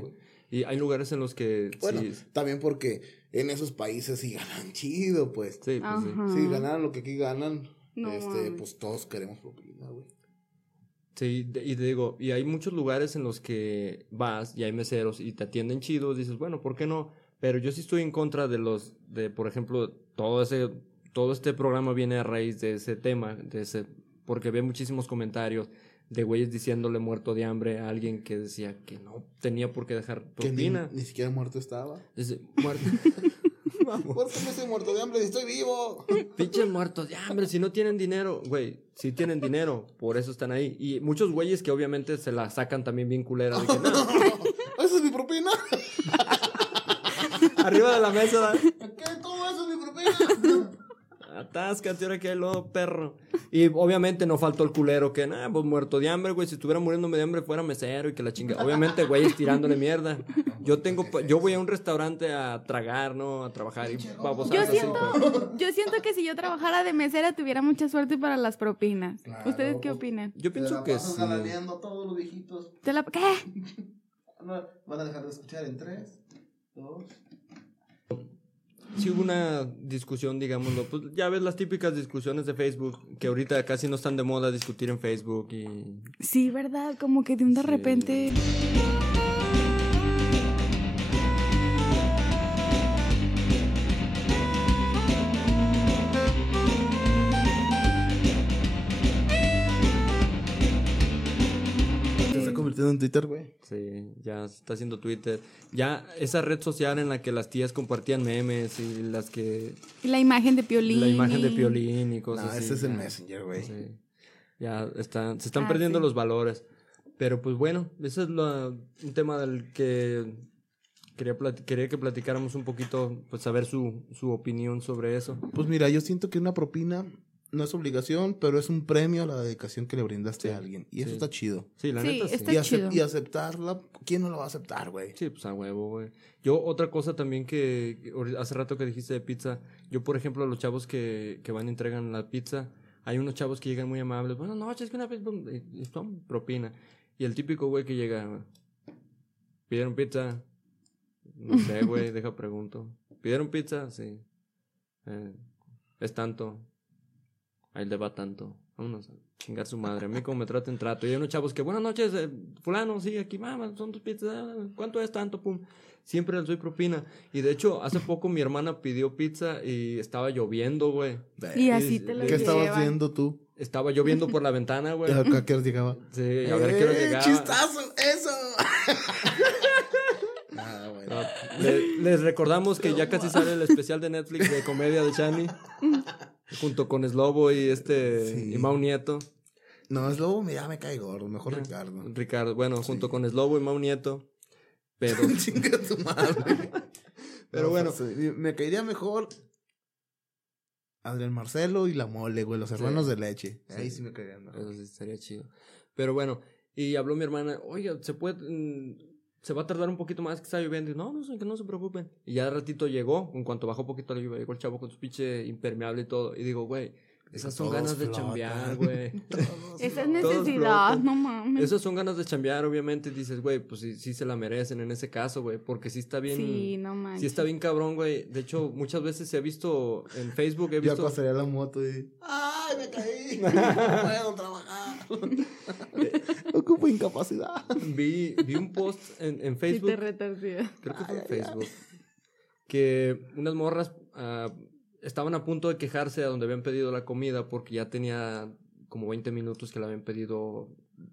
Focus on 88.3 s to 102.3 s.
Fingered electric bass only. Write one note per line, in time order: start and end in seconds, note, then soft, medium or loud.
88.36 88.72 G1 medium
88.75 89.11 B1 medium
89.14 89.50 E1 medium
89.54 89.90 B1 medium
89.93 90.29 G1 loud
90.32 90.69 B1 medium
90.72 91.09 E1 medium
91.12 91.48 B1 medium
91.52 91.88 G1 loud
91.91 92.28 B1 medium
92.31 92.67 E1 medium
92.71 93.07 B1 medium
93.10 93.46 G1 loud
93.50 93.86 B1 medium
93.89 94.26 E1 medium
94.29 94.65 D2 medium
94.68 95.05 C2 medium
95.08 95.44 E2 medium
95.48 95.84 A1 medium
95.87 96.23 E2 medium
96.27 96.63 C2 medium
96.66 97.02 E2 medium
97.05 97.42 A1 medium
97.45 97.81 E2 medium
97.84 98.21 G1 loud
98.24 98.60 B1 medium
98.64 99.00 E1 medium
99.03 99.40 B1 medium
99.43 99.79 G1 loud
99.82 100.19 B1 medium
100.22 100.58 E1 medium
100.61 100.97 B1 medium
101.00 101.37 D2 medium
101.40 101.76 F#2 medium
101.79 102.16 C2 medium
102.18 102.32 F#2 medium